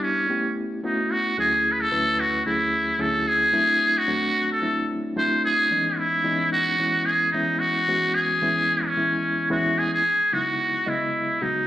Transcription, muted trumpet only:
0.02 0.53 C#4 medium
0.86 1.13 D#4 medium
1.11 1.38 F#4 medium
1.40 1.73 G#4 medium
1.72 1.82 B4 medium
1.81 2.21 A4 loud
2.20 2.45 F#4 medium
2.46 3.03 E4 medium
3.01 3.30 A4 medium
3.28 3.99 G#4 loud
3.98 4.51 F#4 loud
4.52 4.88 A4 medium
5.18 5.43 C5 medium
5.45 5.99 G#4 loud
5.98 6.52 E4 medium
6.52 7.07 F#4 loud
7.06 7.31 G#4 medium
7.32 7.61 D#4 medium
7.59 8.16 F#4 loud
8.14 8.87 G#4 loud
8.86 9.51 C#4 medium
9.51 9.80 F#4 medium
9.79 9.93 G#4 medium
9.94 10.35 G#4 medium
10.33 10.90 F#4 medium
10.89 11.44 E4 medium
11.42 11.66 D#4 medium

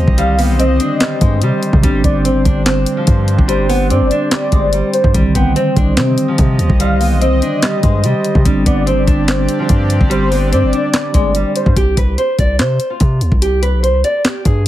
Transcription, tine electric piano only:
0.00 1.80 D3 medium
0.00 1.78 D#3 medium
0.00 1.79 G3 medium
0.00 1.80 C4 medium
1.81 5.09 D3 medium
1.81 5.10 G3 medium
1.81 5.11 C4 medium
1.86 5.12 D4 medium
5.12 8.40 D#3 medium
5.12 8.41 G3 medium
5.12 8.42 C4 medium
5.17 8.41 D3 medium
8.43 11.71 D3 medium
8.43 11.72 G3 medium
8.43 11.73 C4 medium
8.48 11.74 D4 medium

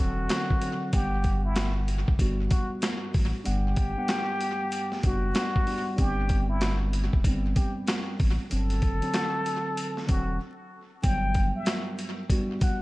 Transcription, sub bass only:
0.00 0.27 E1 medium
0.94 2.04 G1 loud
2.08 2.19 F#1 medium
2.19 2.48 G1 loud
3.15 3.32 A1 medium
3.47 3.75 G1 loud
3.77 3.95 G1 medium
5.04 5.33 F#1 loud
5.99 7.09 G1 loud
7.14 7.24 E1 medium
7.25 7.53 G1 loud
8.20 8.38 A1 medium
8.52 8.80 G1 loud
8.83 9.00 F#1 medium
10.09 10.38 E1 medium
11.04 11.51 G1 loud

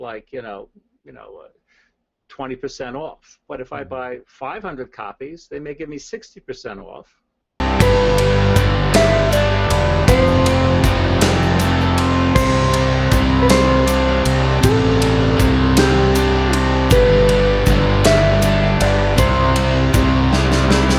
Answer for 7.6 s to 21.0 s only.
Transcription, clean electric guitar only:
7.82 8.96 B4 medium
8.96 9.33 E5 loud
9.33 10.04 D5 loud
10.09 10.90 C5 loud
12.35 13.38 C5 loud
13.42 13.49 B4 medium
13.51 14.22 C5 loud
14.65 15.78 A4 medium
15.79 16.59 G4 loud
16.92 18.06 B4 loud
18.07 18.78 E5 loud
18.82 19.17 D5 medium
19.19 20.66 C5 medium

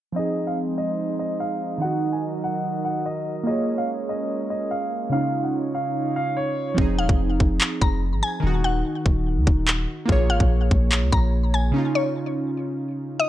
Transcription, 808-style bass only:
6.78 7.00 F1 loud
6.99 7.09 D#1 loud
7.09 7.39 F1 loud
7.40 7.60 F1 loud
7.82 8.14 F1 loud
8.12 8.22 G#1 medium
8.44 8.83 D#1 loud
9.06 9.38 D#1 loud
9.37 9.46 D#2 loud
9.47 9.87 D#1 loud
10.09 10.31 A#1 loud
10.30 10.40 G#1 loud
10.40 10.70 A#1 loud
10.71 11.04 A#1 loud
11.02 11.12 C#2 loud
11.13 11.72 A#1 loud

